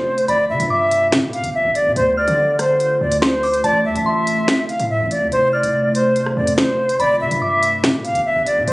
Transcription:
0.00 0.25 C3 medium
0.00 0.25 A3 medium
0.00 0.27 F4 medium
0.00 0.26 C5 medium
0.18 closed hi-hat medium
0.28 0.51 G1 loud
0.28 3.61 D3 medium
0.28 1.95 B3 medium
0.28 1.94 G4 medium
0.28 0.45 D5 loud
0.28 0.68 B5 loud
0.28 closed hi-hat medium
0.49 0.59 D3 loud
0.49 0.66 E5 medium
0.60 1.14 G2 loud
0.60 closed hi-hat medium
0.70 1.08 E5 medium
0.70 1.10 D6 medium
0.91 closed hi-hat medium
1.12 1.30 D3 loud
1.12 finger snap medium
1.12 snare loud
1.12 closed hi-hat medium
1.28 1.43 G2 loud
1.33 1.50 F5 medium
1.33 closed hi-hat medium
1.44 1.64 G1 loud
1.44 closed hi-hat medium
1.55 1.71 E5 loud
1.65 1.87 G1 loud
1.75 1.92 D5 medium
1.75 closed hi-hat medium
1.86 1.96 B2 loud
1.96 2.26 D2 loud
1.96 5.29 A3 medium
1.96 3.62 F4 medium
1.96 2.13 C5 loud
1.96 closed hi-hat medium
2.17 2.57 D5 medium
2.17 2.37 F6 medium
2.28 2.98 D3 loud
2.28 closed hi-hat medium
2.59 2.99 C5 medium
2.59 cross-stick medium
2.59 closed hi-hat medium
2.80 closed hi-hat medium
3.01 3.62 D2 loud
3.01 3.18 D5 medium
3.12 closed hi-hat medium
3.22 3.62 C5 medium
3.22 3.42 C6 medium
3.22 finger snap loud
3.22 snare loud
3.43 3.63 D6 medium
3.43 open hi-hat medium
3.54 closed hi-hat medium
3.64 3.87 A1 loud
3.64 5.30 C3 medium
3.64 5.30 E4 loud
3.64 3.81 D5 loud
3.64 4.03 A5 loud
3.64 closed hi-hat medium
3.85 3.95 E2 loud
3.85 4.02 E5 medium
3.96 4.46 A1 loud
3.96 closed hi-hat medium
4.06 4.65 E5 medium
4.06 4.45 C6 loud
4.27 closed hi-hat medium
4.48 finger snap medium
4.48 snare loud
4.48 closed hi-hat medium
4.69 4.86 F5 medium
4.69 closed hi-hat medium
4.80 5.00 A2 loud
4.80 closed hi-hat medium
4.90 5.07 E5 loud
5.00 5.23 A1 loud
5.11 5.28 D5 medium
5.11 closed hi-hat medium
5.21 5.31 E2 loud
5.32 5.62 F1 loud
5.32 6.98 C3 medium
5.32 6.98 A3 medium
5.32 6.98 F4 loud
5.32 5.49 C5 loud
5.32 closed hi-hat medium
5.53 5.92 D5 medium
5.53 5.73 F6 medium
5.63 6.34 F1 loud
5.63 closed hi-hat medium
5.95 6.34 C5 medium
5.95 closed hi-hat medium
6.16 closed hi-hat medium
6.26 cross-stick medium
6.37 6.59 F2 loud
6.37 6.53 D5 medium
6.47 closed hi-hat medium
6.58 6.78 G1 loud
6.58 6.97 C5 medium
6.58 finger snap loud
6.58 snare loud
6.89 closed hi-hat medium
7.00 7.22 G1 loud
7.00 8.72 D3 medium
7.00 8.66 B3 medium
7.00 8.66 G4 loud
7.00 7.16 D5 loud
7.00 7.39 B5 loud
7.00 closed hi-hat medium
7.21 7.31 D3 loud
7.21 7.37 E5 medium
7.31 7.85 G2 loud
7.31 closed hi-hat medium
7.42 7.82 E5 medium
7.42 7.81 D6 medium
7.63 closed hi-hat medium
7.84 8.01 D3 loud
7.84 finger snap medium
7.84 snare loud
7.84 closed hi-hat medium
7.99 8.14 G2 loud
8.04 8.21 F5 medium
8.04 closed hi-hat medium
8.15 8.35 G1 loud
8.15 closed hi-hat medium
8.26 8.42 E5 medium
8.36 8.59 G1 loud
8.46 8.63 D5 medium
8.46 closed hi-hat medium
8.57 8.67 B2 loud
8.67 8.72 D2 loud
8.67 8.72 C5 loud
8.67 closed hi-hat medium

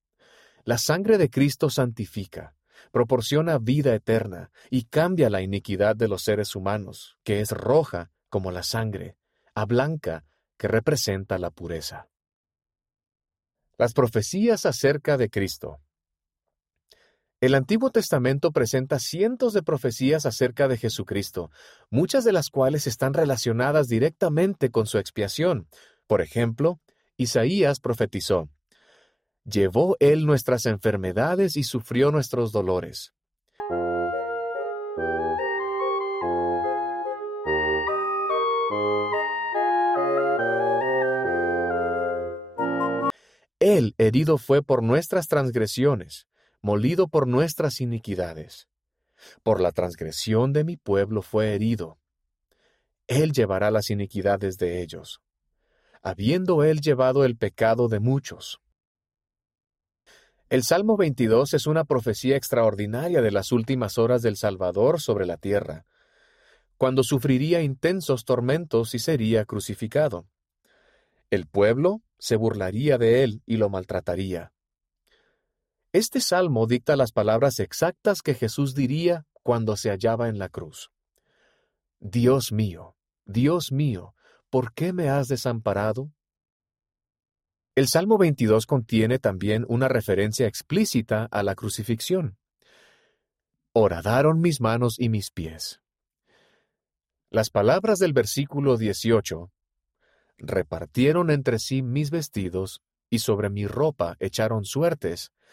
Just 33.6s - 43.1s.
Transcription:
33.60 33.72 G#4 medium
33.70 34.05 F2 medium
33.70 34.12 F4 soft
33.70 34.74 F5 medium
34.13 34.54 A#4 medium
34.13 34.28 A#4 soft
34.13 34.20 C#5 soft
34.54 34.99 G#4 medium
34.54 34.70 A#4 soft
34.54 34.62 C#5 soft
34.97 35.32 E2 medium
34.97 35.38 G4 soft
34.97 35.20 G5 medium
35.19 35.40 G#5 medium
35.38 36.24 G4 medium
35.38 35.53 A#4 soft
35.38 35.46 C5 soft
35.38 35.59 A#5 medium
35.59 35.81 C6 medium
35.80 35.95 A#4 soft
35.80 35.88 C5 soft
35.80 35.99 C#6 medium
36.00 36.23 C6 medium
36.21 36.57 F2 medium
36.21 37.04 F4 medium
36.21 37.25 G#5 medium
36.63 36.78 G#4 soft
36.63 36.72 C5 soft
37.05 37.48 G#4 medium
37.05 37.20 G#4 soft
37.05 37.12 C5 soft
37.46 37.80 D#2 medium
37.46 37.87 G4 medium
37.46 37.89 A#5 medium
37.88 38.02 G4 soft
37.88 38.28 G4 medium
37.88 37.95 D#5 medium
37.88 38.31 D#6 medium
38.28 38.43 G4 medium
38.28 38.70 A#4 medium
38.28 38.37 D#5 medium
38.28 38.70 C#6 medium
38.70 39.05 G#2 medium
38.70 39.26 G#4 medium
38.70 39.14 C6 medium
39.12 39.27 G#4 soft
39.12 39.20 D#5 medium
39.12 39.53 A#5 medium
39.54 40.39 F4 medium
39.54 39.69 G#4 medium
39.54 39.62 D#5 soft
39.54 39.97 G#5 medium
39.95 40.35 C#3 medium
39.95 40.36 G#4 medium
39.95 40.35 C#5 medium
39.95 40.19 D#5 medium
40.18 40.38 F5 medium
40.38 40.83 A#2 medium
40.38 40.81 G4 medium
40.38 40.82 C#5 medium
40.38 40.61 G5 medium
40.60 40.82 G#5 medium
40.81 41.28 C3 medium
40.81 41.24 G4 medium
40.81 41.27 G4 medium
40.81 41.24 C5 medium
40.81 41.03 A#5 medium
41.02 41.23 G5 medium
41.24 42.37 F2 medium
41.24 42.34 F4 medium
41.24 41.70 G#4 soft
41.24 41.69 C5 soft
41.24 41.72 G5 medium
41.69 42.35 G#4 soft
41.69 42.35 C5 medium
41.69 42.15 F5 medium
42.58 43.10 A#2 medium
42.58 42.99 F3 medium
42.58 42.99 C#4 medium
42.58 42.98 A#4 soft
42.58 42.64 A#5 medium
42.80 42.86 C6 medium
43.01 43.10 F3 medium
43.01 43.10 C#4 medium
43.01 43.10 A#4 medium
43.01 43.10 C#6 medium

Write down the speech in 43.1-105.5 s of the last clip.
Él herido fue por nuestras transgresiones, molido por nuestras iniquidades. Por la transgresión de mi pueblo fue herido él llevará las iniquidades de ellos, habiendo Él llevado el pecado de muchos. El Salmo 22 es una profecía extraordinaria de las últimas horas del Salvador sobre la tierra, cuando sufriría intensos tormentos y sería crucificado. El pueblo se burlaría de él y lo maltrataría. Este salmo dicta las palabras exactas que Jesús diría cuando se hallaba en la cruz. Dios mío, Dios mío, ¿por qué me has desamparado? El Salmo 22 contiene también una referencia explícita a la crucifixión. Horadaron mis manos y mis pies. Las palabras del versículo 18 repartieron entre sí mis vestidos y sobre mi ropa echaron suertes,